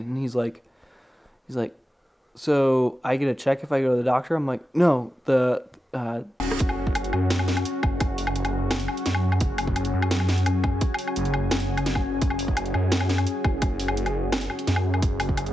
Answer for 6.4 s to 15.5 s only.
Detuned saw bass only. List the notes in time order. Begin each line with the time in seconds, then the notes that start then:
Already playing: E1
6.60 F#1
7.13 F#2
7.83 F#1
9.06 F#2
9.41 F#1
9.94 F#2
10.46 F#2
11.16 F#1
11.52 F#1
12.22 F#1
12.74 F#2
13.45 F#1
14.67 F#2
15.02 F#1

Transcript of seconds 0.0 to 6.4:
And he's like, he's like, so I get a check if I go to the doctor. I'm like, no, the uh,